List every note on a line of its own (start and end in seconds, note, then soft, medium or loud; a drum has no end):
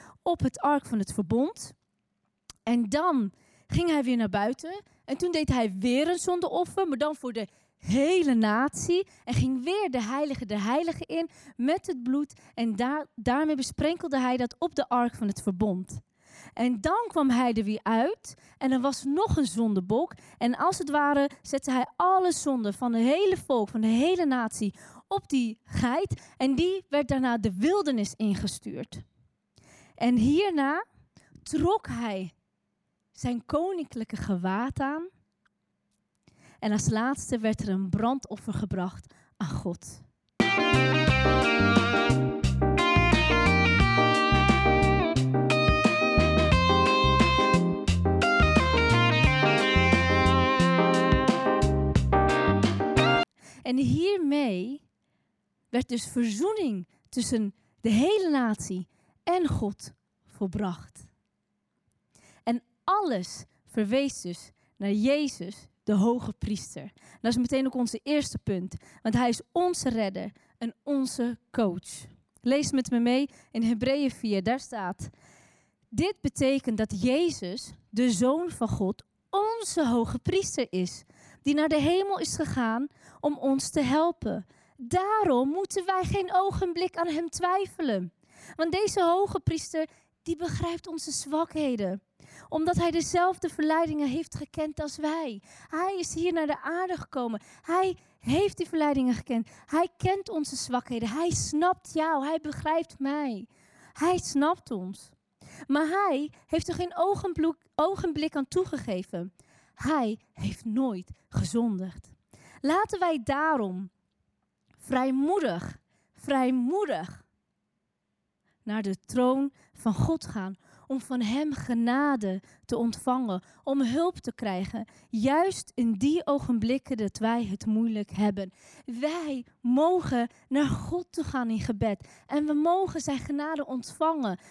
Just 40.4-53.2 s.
40.40 40.54 A#2 medium
40.40 40.58 G4 loud
40.40 snare loud
40.57 41.02 A#3 medium
40.57 41.02 D4 medium
40.57 41.02 D#4 medium
40.57 40.74 F4 medium
40.57 41.02 G4 medium
40.73 41.04 C3 medium
40.73 40.92 C4 medium
40.73 closed hi-hat medium
40.94 41.08 D#4 medium
41.07 41.38 C2 medium
41.07 41.42 C4 loud
41.07 kick medium
41.07 closed hi-hat medium
41.25 41.70 A#3 medium
41.25 41.70 D4 medium
41.25 41.70 D#4 medium
41.25 41.70 G4 loud
41.42 42.09 A#3 medium
41.42 closed hi-hat medium
41.59 41.90 G2 medium
41.76 snare loud
41.76 closed hi-hat medium
41.93 42.38 A#3 medium
41.93 42.38 D4 medium
41.93 42.38 D#4 medium
41.93 42.38 G4 medium
41.93 snare soft
42.09 42.26 C3 medium
42.09 closed hi-hat medium
42.28 muted fingered electric bass stroke soft
42.43 42.74 C2 loud
42.43 closed hi-hat medium
42.62 43.06 A#3 medium
42.62 43.06 D4 medium
42.62 43.06 D#4 medium
42.62 43.06 G4 medium
42.78 43.11 F4 medium
42.78 closed hi-hat medium
42.96 43.42 A#1 medium
42.96 kick medium
43.12 43.31 D#4 loud
43.12 snare loud
43.12 closed hi-hat medium
43.30 43.74 A#3 medium
43.30 43.74 D4 medium
43.30 43.74 D#4 medium
43.30 43.45 F4 medium
43.30 43.74 A#4 medium
43.45 43.80 F2 medium
43.45 43.65 G4 medium
43.45 closed hi-hat medium
43.65 43.80 A#4 medium
43.80 44.10 A#2 medium
43.80 45.12 G4 medium
43.80 kick loud
43.80 closed hi-hat medium
43.98 44.42 A#3 medium
43.98 44.42 D4 medium
43.98 44.42 D#4 medium
43.98 44.42 G4 medium
44.14 closed hi-hat medium
44.31 44.77 C2 medium
44.31 snare soft
44.48 snare medium
44.48 closed hi-hat medium
44.65 45.10 A#3 medium
44.65 45.10 D4 medium
44.65 45.10 D#4 medium
44.65 45.10 G4 medium
44.82 44.98 C2 medium
44.82 closed hi-hat medium
45.15 45.68 C3 medium
45.15 closed hi-hat medium
45.34 45.78 A#3 medium
45.34 45.78 D4 medium
45.34 45.78 D#4 medium
45.34 45.78 G4 medium
45.50 46.49 D#5 medium
45.50 closed hi-hat medium
45.68 45.99 A#2 medium
45.68 kick medium
45.84 snare loud
45.84 closed hi-hat medium
46.01 46.46 A#3 medium
46.01 46.46 C4 medium
46.01 46.46 D#4 medium
46.01 46.46 G4 medium
46.17 46.48 D#2 medium
46.17 snare medium
46.37 snare medium
46.51 46.82 F2 medium
46.51 46.85 C5 medium
46.51 kick medium
46.51 closed hi-hat medium
46.69 47.14 G#3 medium
46.69 47.14 C4 medium
46.69 47.14 D#4 medium
46.69 47.14 G4 medium
46.86 47.19 C5 medium
46.86 snare soft
46.86 closed hi-hat medium
47.03 47.34 C2 medium
47.20 47.53 C5 medium
47.20 snare medium
47.20 closed hi-hat medium
47.38 47.82 G#3 medium
47.38 47.82 C4 medium
47.38 47.82 D#4 medium
47.38 47.82 G4 medium
47.38 snare soft
47.53 47.70 F3 medium
47.53 closed hi-hat medium
47.72 muted fingered electric bass stroke soft
47.88 48.18 F2 medium
47.88 closed hi-hat medium
48.05 48.50 G#3 medium
48.05 48.50 C4 medium
48.05 48.50 D#4 medium
48.05 48.50 G4 medium
48.22 48.42 F5 medium
48.22 closed hi-hat medium
48.40 48.85 D#2 medium
48.40 48.60 D#5 medium
48.40 kick medium
48.40 snare soft
48.56 48.75 C5 medium
48.56 snare loud
48.56 closed hi-hat medium
48.73 49.18 G#3 medium
48.73 49.18 C4 medium
48.73 49.18 D#4 medium
48.73 49.18 A#4 medium
48.73 snare soft
48.78 48.91 A#4 medium
48.90 49.24 A#2 medium
48.90 49.09 F4 medium
48.90 closed hi-hat medium
49.12 49.26 D#4 medium
49.23 49.54 D3 medium
49.23 49.42 C4 medium
49.23 kick loud
49.23 closed hi-hat medium
49.42 49.86 G#3 medium
49.42 49.59 A#3 medium
49.42 49.86 C4 medium
49.42 49.86 D#4 medium
49.42 49.86 G4 medium
49.58 51.59 C4 medium
49.58 closed hi-hat medium
49.75 50.21 F2 medium
49.92 snare loud
49.92 closed hi-hat medium
50.10 50.54 G#3 medium
50.10 50.54 C4 medium
50.10 50.54 D#4 medium
50.10 50.54 G4 medium
50.25 50.41 F2 medium
50.25 closed hi-hat medium
50.59 51.12 F3 medium
50.59 closed hi-hat medium
50.78 51.22 G#3 medium
50.78 51.22 C4 medium
50.78 51.22 D#4 medium
50.78 51.22 G4 medium
50.94 closed hi-hat medium
51.12 51.42 D3 medium
51.12 kick medium
51.28 snare loud
51.28 closed hi-hat medium
51.46 51.90 G#3 medium
51.46 51.90 C4 medium
51.46 51.90 D#4 medium
51.46 51.90 G4 medium
51.62 51.92 C#2 medium
51.62 closed hi-hat medium
51.95 52.26 C2 medium
51.95 kick loud
51.95 closed hi-hat medium
52.12 52.57 A#3 medium
52.12 52.57 D4 loud
52.12 52.57 D#4 medium
52.12 52.57 G4 loud
52.28 52.50 C3 medium
52.28 52.50 A#3 medium
52.28 52.50 D#4 medium
52.28 52.51 G4 medium
52.28 closed hi-hat medium
52.47 52.78 G2 medium
52.63 snare medium
52.63 closed hi-hat medium
52.80 53.23 A#3 medium
52.80 53.23 D4 medium
52.80 53.23 D#4 medium
52.80 53.23 G4 medium
52.96 53.13 C3 medium
52.96 53.18 C3 medium
52.96 53.18 A#3 medium
52.96 53.19 D#4 medium
52.96 53.19 G4 medium
52.96 53.23 F5 loud
52.96 closed hi-hat medium
53.15 muted fingered electric bass stroke soft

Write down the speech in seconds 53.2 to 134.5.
En hiermee werd dus verzoening tussen de hele natie en God volbracht. En alles verwees dus naar Jezus, de hoge priester. Dat is meteen ook onze eerste punt, want hij is onze redder en onze coach. Lees met me mee in Hebreeën 4, daar staat: Dit betekent dat Jezus, de zoon van God, onze hoge priester is, die naar de hemel is gegaan om ons te helpen. Daarom moeten wij geen ogenblik aan hem twijfelen. Want deze hoge priester, die begrijpt onze zwakheden. Omdat hij dezelfde verleidingen heeft gekend als wij. Hij is hier naar de aarde gekomen. Hij heeft die verleidingen gekend. Hij kent onze zwakheden. Hij snapt jou. Hij begrijpt mij. Hij snapt ons. Maar hij heeft er geen ogenblik, ogenblik aan toegegeven. Hij heeft nooit gezondigd. Laten wij daarom vrijmoedig, vrijmoedig naar de troon van God gaan. Om van Hem genade te ontvangen. Om hulp te krijgen. Juist in die ogenblikken dat wij het moeilijk hebben. Wij mogen naar God toe gaan in gebed. En we mogen Zijn genade ontvangen.